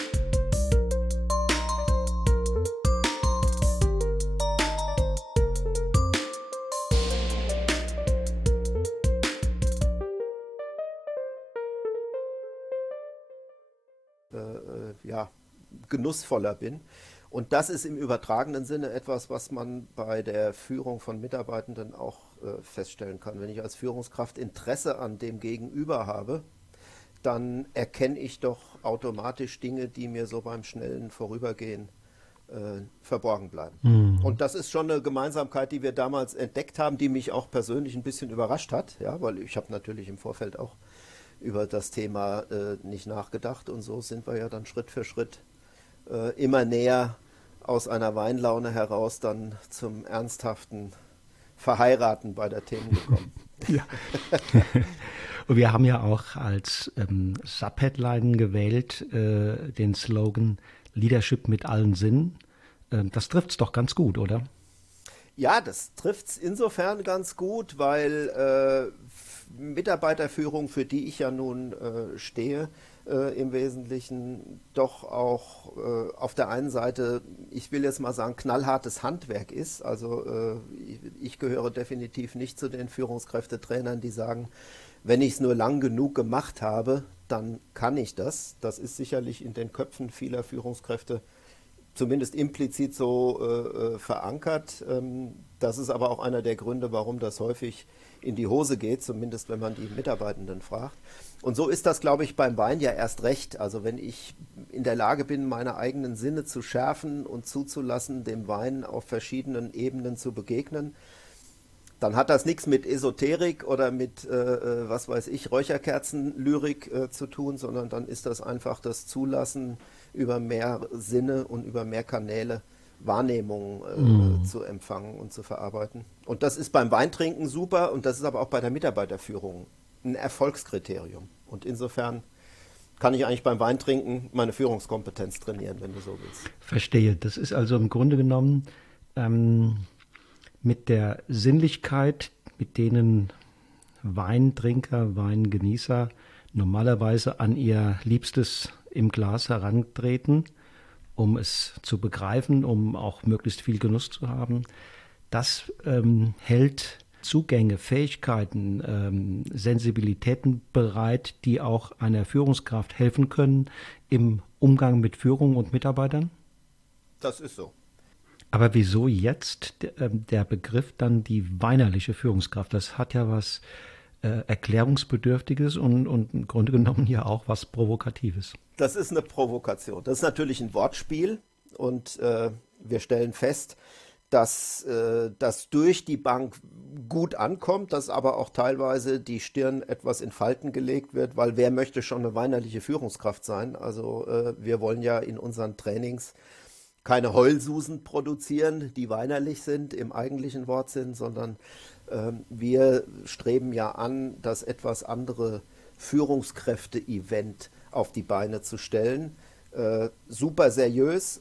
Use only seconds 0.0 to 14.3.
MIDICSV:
0, 0, Header, 1, 6, 480
1, 0, Start_track
1, 0, Key_signature, -2, "major"
1, 0, Tempo, 387097
1, 890, Time_signature, 4, 2, 24, 8
1, 17736, End_track
2, 0, Start_track
2, 0, Title_t, "Synth bell"
2, 0, Program_c, 0, 98
2, 1612, Note_on_c, 0, 84, 84
2, 1839, Note_off_c, 0, 84, 0
2, 1847, Note_on_c, 0, 82, 95
2, 2077, Note_off_c, 0, 82, 0
2, 2095, Note_on_c, 0, 84, 86
2, 2769, Note_off_c, 0, 84, 0
2, 3529, Note_on_c, 0, 86, 74
2, 3758, Note_off_c, 0, 86, 0
2, 3770, Note_on_c, 0, 82, 90
2, 3998, Note_off_c, 0, 82, 0
2, 4010, Note_on_c, 0, 84, 92
2, 4238, Note_off_c, 0, 84, 0
2, 5459, Note_on_c, 0, 82, 91
2, 5683, Note_off_c, 0, 82, 0
2, 5689, Note_on_c, 0, 81, 89
2, 5918, Note_off_c, 0, 81, 0
2, 5925, Note_on_c, 0, 82, 80
2, 6604, Note_off_c, 0, 82, 0
2, 7368, Note_on_c, 0, 86, 81
2, 8280, Note_off_c, 0, 86, 0
2, 8330, Note_on_c, 0, 84, 81
2, 8558, Note_off_c, 0, 84, 0
2, 17736, End_track
3, 0, Start_track
3, 0, Title_t, "Synth keys"
3, 0, Program_c, 1, 88
3, 0, Note_on_c, 1, 72, 83
3, 367, Note_off_c, 1, 72, 0
3, 409, Note_on_c, 1, 72, 84
3, 621, Note_off_c, 1, 72, 0
3, 649, Note_on_c, 1, 74, 80
3, 861, Note_off_c, 1, 74, 0
3, 894, Note_on_c, 1, 70, 88
3, 1104, Note_off_c, 1, 70, 0
3, 1131, Note_on_c, 1, 72, 84
3, 1582, Note_off_c, 1, 72, 0
3, 1609, Note_on_c, 1, 74, 84
3, 1821, Note_off_c, 1, 74, 0
3, 1851, Note_on_c, 1, 75, 82
3, 2189, Note_off_c, 1, 75, 0
3, 2210, Note_on_c, 1, 74, 89
3, 2316, Note_off_c, 1, 74, 0
3, 2328, Note_on_c, 1, 72, 79
3, 2541, Note_off_c, 1, 72, 0
3, 2809, Note_on_c, 1, 70, 98
3, 3148, Note_off_c, 1, 70, 0
3, 3170, Note_on_c, 1, 69, 91
3, 3276, Note_off_c, 1, 69, 0
3, 3290, Note_on_c, 1, 70, 81
3, 3502, Note_off_c, 1, 70, 0
3, 3530, Note_on_c, 1, 72, 92
3, 4207, Note_off_c, 1, 72, 0
3, 4253, Note_on_c, 1, 72, 73
3, 4463, Note_off_c, 1, 72, 0
3, 4486, Note_on_c, 1, 74, 77
3, 4699, Note_off_c, 1, 74, 0
3, 4728, Note_on_c, 1, 67, 96
3, 4941, Note_off_c, 1, 67, 0
3, 4967, Note_on_c, 1, 70, 87
3, 5420, Note_off_c, 1, 70, 0
3, 5454, Note_on_c, 1, 74, 91
3, 5664, Note_off_c, 1, 74, 0
3, 5692, Note_on_c, 1, 75, 84
3, 6029, Note_off_c, 1, 75, 0
3, 6049, Note_on_c, 1, 74, 88
3, 6155, Note_off_c, 1, 74, 0
3, 6168, Note_on_c, 1, 72, 78
3, 6380, Note_off_c, 1, 72, 0
3, 6649, Note_on_c, 1, 70, 102
3, 6988, Note_off_c, 1, 70, 0
3, 7012, Note_on_c, 1, 69, 96
3, 7117, Note_off_c, 1, 69, 0
3, 7132, Note_on_c, 1, 70, 89
3, 7343, Note_off_c, 1, 70, 0
3, 7369, Note_on_c, 1, 72, 84
3, 8046, Note_off_c, 1, 72, 0
3, 8089, Note_on_c, 1, 72, 85
3, 8301, Note_off_c, 1, 72, 0
3, 8328, Note_on_c, 1, 74, 81
3, 8541, Note_off_c, 1, 74, 0
3, 8574, Note_on_c, 1, 70, 83
3, 8784, Note_off_c, 1, 70, 0
3, 8811, Note_on_c, 1, 72, 77
3, 9262, Note_off_c, 1, 72, 0
3, 9289, Note_on_c, 1, 74, 84
3, 9501, Note_off_c, 1, 74, 0
3, 9531, Note_on_c, 1, 75, 80
3, 9869, Note_off_c, 1, 75, 0
3, 9890, Note_on_c, 1, 74, 85
3, 9996, Note_off_c, 1, 74, 0
3, 10008, Note_on_c, 1, 72, 78
3, 10220, Note_off_c, 1, 72, 0
3, 10489, Note_on_c, 1, 70, 90
3, 10828, Note_off_c, 1, 70, 0
3, 10851, Note_on_c, 1, 69, 90
3, 10956, Note_off_c, 1, 69, 0
3, 10970, Note_on_c, 1, 70, 73
3, 11181, Note_off_c, 1, 70, 0
3, 11210, Note_on_c, 1, 72, 89
3, 11887, Note_off_c, 1, 72, 0
3, 11933, Note_on_c, 1, 72, 71
3, 12143, Note_off_c, 1, 72, 0
3, 12165, Note_on_c, 1, 74, 75
3, 12379, Note_off_c, 1, 74, 0
3, 12408, Note_on_c, 1, 67, 90
3, 12620, Note_off_c, 1, 67, 0
3, 12646, Note_on_c, 1, 70, 83
3, 13099, Note_off_c, 1, 70, 0
3, 13134, Note_on_c, 1, 74, 89
3, 13344, Note_off_c, 1, 74, 0
3, 13372, Note_on_c, 1, 75, 78
3, 13710, Note_off_c, 1, 75, 0
3, 13729, Note_on_c, 1, 74, 80
3, 13835, Note_off_c, 1, 74, 0
3, 13848, Note_on_c, 1, 72, 73
3, 14060, Note_off_c, 1, 72, 0
3, 14330, Note_on_c, 1, 70, 100
3, 14668, Note_off_c, 1, 70, 0
3, 14692, Note_on_c, 1, 69, 87
3, 14797, Note_off_c, 1, 69, 0
3, 14812, Note_on_c, 1, 70, 80
3, 15023, Note_off_c, 1, 70, 0
3, 15050, Note_on_c, 1, 72, 80
3, 15727, Note_off_c, 1, 72, 0
3, 15769, Note_on_c, 1, 72, 77
3, 15981, Note_off_c, 1, 72, 0
3, 16009, Note_on_c, 1, 74, 74
3, 16221, Note_off_c, 1, 74, 0
3, 17736, End_track
4, 0, Start_track
4, 0, Title_t, "808-style bass"
4, 0, Program_c, 2, 38
4, 170, Note_on_c, 2, 29, 105
4, 400, Note_off_c, 2, 29, 0
4, 410, Note_on_c, 2, 29, 113
4, 641, Note_off_c, 2, 29, 0
4, 651, Note_on_c, 2, 36, 105
4, 881, Note_off_c, 2, 36, 0
4, 890, Note_on_c, 2, 34, 114
4, 2281, Note_off_c, 2, 34, 0
4, 2330, Note_on_c, 2, 34, 109
4, 2690, Note_on_c, 2, 33, 106
4, 2709, Note_off_c, 2, 34, 0
4, 2804, Note_off_c, 2, 33, 0
4, 2810, Note_on_c, 2, 34, 110
4, 3170, Note_on_c, 2, 41, 102
4, 3189, Note_off_c, 2, 34, 0
4, 3284, Note_off_c, 2, 41, 0
4, 3530, Note_on_c, 2, 34, 107
4, 3760, Note_off_c, 2, 34, 0
4, 4010, Note_on_c, 2, 34, 104
4, 4240, Note_off_c, 2, 34, 0
4, 4250, Note_on_c, 2, 34, 106
4, 4481, Note_off_c, 2, 34, 0
4, 4492, Note_on_c, 2, 34, 105
4, 4721, Note_off_c, 2, 34, 0
4, 4730, Note_on_c, 2, 31, 114
4, 6121, Note_off_c, 2, 31, 0
4, 6170, Note_on_c, 2, 31, 110
4, 6401, Note_off_c, 2, 31, 0
4, 6650, Note_on_c, 2, 29, 110
4, 7342, Note_off_c, 2, 29, 0
4, 7370, Note_on_c, 2, 41, 109
4, 7601, Note_off_c, 2, 41, 0
4, 8571, Note_on_c, 2, 34, 110
4, 9961, Note_off_c, 2, 34, 0
4, 10011, Note_on_c, 2, 34, 104
4, 10370, Note_on_c, 2, 33, 101
4, 10389, Note_off_c, 2, 34, 0
4, 10484, Note_off_c, 2, 33, 0
4, 10490, Note_on_c, 2, 34, 109
4, 10850, Note_on_c, 2, 41, 101
4, 10869, Note_off_c, 2, 34, 0
4, 10964, Note_off_c, 2, 41, 0
4, 11210, Note_on_c, 2, 34, 103
4, 11441, Note_off_c, 2, 34, 0
4, 11690, Note_on_c, 2, 34, 100
4, 11920, Note_off_c, 2, 34, 0
4, 11930, Note_on_c, 2, 34, 105
4, 12161, Note_off_c, 2, 34, 0
4, 12171, Note_on_c, 2, 34, 106
4, 12401, Note_off_c, 2, 34, 0
4, 17736, End_track
5, 0, Start_track
5, 0, Title_t, "Downlifter"
5, 0, Program_c, 3, 103
5, 8571, Note_on_c, 3, 60, 84
5, 12410, Note_off_c, 3, 60, 0
5, 17736, End_track
6, 0, Start_track
6, 0, Title_t, "Drums"
6, 170, Note_on_c, 9, 36, 97
6, 174, Note_on_c, 9, 42, 82
6, 294, Note_off_c, 9, 36, 0
6, 298, Note_off_c, 9, 42, 0
6, 410, Note_on_c, 9, 36, 95
6, 414, Note_on_c, 9, 42, 76
6, 534, Note_off_c, 9, 36, 0
6, 538, Note_off_c, 9, 42, 0
6, 649, Note_on_c, 9, 46, 89
6, 651, Note_on_c, 9, 36, 100
6, 773, Note_off_c, 9, 46, 0
6, 775, Note_off_c, 9, 36, 0
6, 890, Note_on_c, 9, 36, 114
6, 890, Note_on_c, 9, 42, 77
6, 1014, Note_off_c, 9, 36, 0
6, 1014, Note_off_c, 9, 42, 0
6, 1129, Note_on_c, 9, 42, 77
6, 1253, Note_off_c, 9, 42, 0
6, 1371, Note_on_c, 9, 42, 76
6, 1495, Note_off_c, 9, 42, 0
6, 1612, Note_on_c, 9, 42, 80
6, 1736, Note_off_c, 9, 42, 0
6, 1847, Note_on_c, 9, 42, 74
6, 1850, Note_on_c, 9, 38, 119
6, 1857, Note_on_c, 9, 39, 98
6, 1971, Note_off_c, 9, 42, 0
6, 1974, Note_off_c, 9, 38, 0
6, 1981, Note_off_c, 9, 39, 0
6, 2094, Note_on_c, 9, 42, 75
6, 2218, Note_off_c, 9, 42, 0
6, 2330, Note_on_c, 9, 36, 95
6, 2334, Note_on_c, 9, 42, 77
6, 2454, Note_off_c, 9, 36, 0
6, 2458, Note_off_c, 9, 42, 0
6, 2569, Note_on_c, 9, 42, 90
6, 2693, Note_off_c, 9, 42, 0
6, 2810, Note_on_c, 9, 36, 117
6, 2810, Note_on_c, 9, 42, 79
6, 2934, Note_off_c, 9, 36, 0
6, 2934, Note_off_c, 9, 42, 0
6, 3048, Note_on_c, 9, 42, 77
6, 3172, Note_off_c, 9, 42, 0
6, 3291, Note_on_c, 9, 42, 80
6, 3415, Note_off_c, 9, 42, 0
6, 3530, Note_on_c, 9, 36, 92
6, 3532, Note_on_c, 9, 42, 82
6, 3654, Note_off_c, 9, 36, 0
6, 3656, Note_off_c, 9, 42, 0
6, 3767, Note_on_c, 9, 42, 73
6, 3770, Note_on_c, 9, 38, 121
6, 3777, Note_on_c, 9, 39, 99
6, 3891, Note_off_c, 9, 42, 0
6, 3894, Note_off_c, 9, 38, 0
6, 3901, Note_off_c, 9, 39, 0
6, 4009, Note_on_c, 9, 36, 100
6, 4014, Note_on_c, 9, 42, 78
6, 4133, Note_off_c, 9, 36, 0
6, 4138, Note_off_c, 9, 42, 0
6, 4250, Note_on_c, 9, 36, 97
6, 4250, Note_on_c, 9, 42, 64
6, 4310, Note_off_c, 9, 42, 0
6, 4310, Note_on_c, 9, 42, 65
6, 4371, Note_off_c, 9, 42, 0
6, 4371, Note_on_c, 9, 42, 64
6, 4374, Note_off_c, 9, 36, 0
6, 4430, Note_off_c, 9, 42, 0
6, 4430, Note_on_c, 9, 42, 65
6, 4490, Note_on_c, 9, 46, 88
6, 4492, Note_on_c, 9, 36, 101
6, 4554, Note_off_c, 9, 42, 0
6, 4614, Note_off_c, 9, 46, 0
6, 4616, Note_off_c, 9, 36, 0
6, 4730, Note_on_c, 9, 36, 117
6, 4730, Note_on_c, 9, 42, 81
6, 4854, Note_off_c, 9, 36, 0
6, 4854, Note_off_c, 9, 42, 0
6, 4969, Note_on_c, 9, 42, 77
6, 5093, Note_off_c, 9, 42, 0
6, 5212, Note_on_c, 9, 42, 81
6, 5336, Note_off_c, 9, 42, 0
6, 5452, Note_on_c, 9, 42, 81
6, 5576, Note_off_c, 9, 42, 0
6, 5687, Note_on_c, 9, 42, 75
6, 5690, Note_on_c, 9, 38, 125
6, 5697, Note_on_c, 9, 39, 100
6, 5811, Note_off_c, 9, 42, 0
6, 5814, Note_off_c, 9, 38, 0
6, 5821, Note_off_c, 9, 39, 0
6, 5934, Note_on_c, 9, 42, 75
6, 6058, Note_off_c, 9, 42, 0
6, 6170, Note_on_c, 9, 36, 98
6, 6174, Note_on_c, 9, 42, 74
6, 6294, Note_off_c, 9, 36, 0
6, 6298, Note_off_c, 9, 42, 0
6, 6410, Note_on_c, 9, 42, 86
6, 6534, Note_off_c, 9, 42, 0
6, 6650, Note_on_c, 9, 42, 81
6, 6651, Note_on_c, 9, 36, 117
6, 6774, Note_off_c, 9, 42, 0
6, 6775, Note_off_c, 9, 36, 0
6, 6889, Note_on_c, 9, 42, 78
6, 7013, Note_off_c, 9, 42, 0
6, 7132, Note_on_c, 9, 42, 78
6, 7256, Note_off_c, 9, 42, 0
6, 7370, Note_on_c, 9, 36, 93
6, 7372, Note_on_c, 9, 42, 84
6, 7494, Note_off_c, 9, 36, 0
6, 7496, Note_off_c, 9, 42, 0
6, 7608, Note_on_c, 9, 42, 71
6, 7610, Note_on_c, 9, 38, 120
6, 7617, Note_on_c, 9, 39, 96
6, 7732, Note_off_c, 9, 42, 0
6, 7734, Note_off_c, 9, 38, 0
6, 7741, Note_off_c, 9, 39, 0
6, 7854, Note_on_c, 9, 42, 80
6, 7978, Note_off_c, 9, 42, 0
6, 8094, Note_on_c, 9, 42, 75
6, 8218, Note_off_c, 9, 42, 0
6, 8330, Note_on_c, 9, 46, 85
6, 8454, Note_off_c, 9, 46, 0
6, 8571, Note_on_c, 9, 36, 116
6, 8571, Note_on_c, 9, 42, 79
6, 8571, Note_on_c, 9, 49, 93
6, 8695, Note_off_c, 9, 36, 0
6, 8695, Note_off_c, 9, 42, 0
6, 8695, Note_off_c, 9, 49, 0
6, 8810, Note_on_c, 9, 42, 74
6, 8934, Note_off_c, 9, 42, 0
6, 9052, Note_on_c, 9, 42, 74
6, 9176, Note_off_c, 9, 42, 0
6, 9292, Note_on_c, 9, 42, 79
6, 9416, Note_off_c, 9, 42, 0
6, 9528, Note_on_c, 9, 42, 69
6, 9531, Note_on_c, 9, 38, 117
6, 9538, Note_on_c, 9, 39, 95
6, 9652, Note_off_c, 9, 42, 0
6, 9655, Note_off_c, 9, 38, 0
6, 9662, Note_off_c, 9, 39, 0
6, 9774, Note_on_c, 9, 42, 71
6, 9898, Note_off_c, 9, 42, 0
6, 10011, Note_on_c, 9, 36, 91
6, 10014, Note_on_c, 9, 42, 74
6, 10135, Note_off_c, 9, 36, 0
6, 10138, Note_off_c, 9, 42, 0
6, 10250, Note_on_c, 9, 42, 85
6, 10374, Note_off_c, 9, 42, 0
6, 10490, Note_on_c, 9, 36, 111
6, 10491, Note_on_c, 9, 42, 79
6, 10614, Note_off_c, 9, 36, 0
6, 10615, Note_off_c, 9, 42, 0
6, 10729, Note_on_c, 9, 42, 73
6, 10853, Note_off_c, 9, 42, 0
6, 10972, Note_on_c, 9, 42, 74
6, 11096, Note_off_c, 9, 42, 0
6, 11210, Note_on_c, 9, 36, 91
6, 11212, Note_on_c, 9, 42, 78
6, 11334, Note_off_c, 9, 36, 0
6, 11336, Note_off_c, 9, 42, 0
6, 11447, Note_on_c, 9, 42, 70
6, 11450, Note_on_c, 9, 38, 113
6, 11457, Note_on_c, 9, 39, 96
6, 11571, Note_off_c, 9, 42, 0
6, 11574, Note_off_c, 9, 38, 0
6, 11581, Note_off_c, 9, 39, 0
6, 11690, Note_on_c, 9, 36, 95
6, 11694, Note_on_c, 9, 42, 77
6, 11814, Note_off_c, 9, 36, 0
6, 11818, Note_off_c, 9, 42, 0
6, 11930, Note_on_c, 9, 36, 90
6, 11930, Note_on_c, 9, 42, 61
6, 11990, Note_off_c, 9, 42, 0
6, 11990, Note_on_c, 9, 42, 60
6, 12050, Note_off_c, 9, 42, 0
6, 12050, Note_on_c, 9, 42, 60
6, 12054, Note_off_c, 9, 36, 0
6, 12110, Note_off_c, 9, 42, 0
6, 12110, Note_on_c, 9, 42, 58
6, 12169, Note_off_c, 9, 42, 0
6, 12169, Note_on_c, 9, 42, 76
6, 12171, Note_on_c, 9, 36, 95
6, 12293, Note_off_c, 9, 42, 0
6, 12295, Note_off_c, 9, 36, 0
6, 17736, End_track
0, 0, End_of_file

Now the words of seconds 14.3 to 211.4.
äh, äh, ja, genussvoller bin. Und das ist im übertragenen Sinne etwas, was man bei der Führung von Mitarbeitenden auch äh, feststellen kann. Wenn ich als Führungskraft Interesse an dem Gegenüber habe, dann erkenne ich doch automatisch Dinge, die mir so beim schnellen Vorübergehen äh, verborgen bleiben. Mhm. Und das ist schon eine Gemeinsamkeit, die wir damals entdeckt haben, die mich auch persönlich ein bisschen überrascht hat, ja, weil ich habe natürlich im Vorfeld auch über das Thema äh, nicht nachgedacht und so sind wir ja dann Schritt für Schritt äh, immer näher aus einer Weinlaune heraus dann zum ernsthaften Verheiraten bei der Themen gekommen. ja. und wir haben ja auch als ähm, Subheadline gewählt äh, den Slogan Leadership mit allen Sinnen. Ähm, das trifft es doch ganz gut, oder? Ja, das trifft es insofern ganz gut, weil äh, Mitarbeiterführung, für die ich ja nun äh, stehe, äh, im Wesentlichen doch auch äh, auf der einen Seite, ich will jetzt mal sagen, knallhartes Handwerk ist. Also äh, ich gehöre definitiv nicht zu den Führungskräftetrainern, die sagen, wenn ich es nur lang genug gemacht habe, dann kann ich das. Das ist sicherlich in den Köpfen vieler Führungskräfte zumindest implizit so äh, äh, verankert. Ähm, das ist aber auch einer der Gründe, warum das häufig in die Hose geht, zumindest wenn man die Mitarbeitenden fragt. Und so ist das, glaube ich, beim Wein ja erst recht. Also wenn ich in der Lage bin, meine eigenen Sinne zu schärfen und zuzulassen, dem Wein auf verschiedenen Ebenen zu begegnen, dann hat das nichts mit Esoterik oder mit, äh, äh was weiß ich, Räucherkerzenlyrik äh, zu tun, sondern dann ist das einfach das Zulassen über mehr Sinne und über mehr Kanäle Wahrnehmungen äh, mm. zu empfangen und zu verarbeiten. Und das ist beim Weintrinken super und das ist aber auch bei der Mitarbeiterführung ein Erfolgskriterium. Und insofern kann ich eigentlich beim Weintrinken meine Führungskompetenz trainieren, wenn du so willst. Verstehe. Das ist also im Grunde genommen ähm, mit der Sinnlichkeit, mit denen Weintrinker, Weingenießer normalerweise an ihr Liebstes im Glas herantreten, um es zu begreifen, um auch möglichst viel Genuss zu haben. Das ähm, hält Zugänge, Fähigkeiten, ähm, Sensibilitäten bereit, die auch einer Führungskraft helfen können im Umgang mit Führung und Mitarbeitern? Das ist so. Aber wieso jetzt ähm, der Begriff dann die weinerliche Führungskraft? Das hat ja was äh, Erklärungsbedürftiges und, und im Grunde genommen ja auch was Provokatives. Das ist eine Provokation. Das ist natürlich ein Wortspiel und äh, wir stellen fest, dass äh, das durch die Bank gut ankommt, dass aber auch teilweise die Stirn etwas in Falten gelegt wird, weil wer möchte schon eine weinerliche Führungskraft sein? Also äh, wir wollen ja in unseren Trainings keine Heulsusen produzieren, die weinerlich sind im eigentlichen Wortsinn, sondern wir streben ja an, das etwas andere Führungskräfte-Event auf die Beine zu stellen äh, super seriös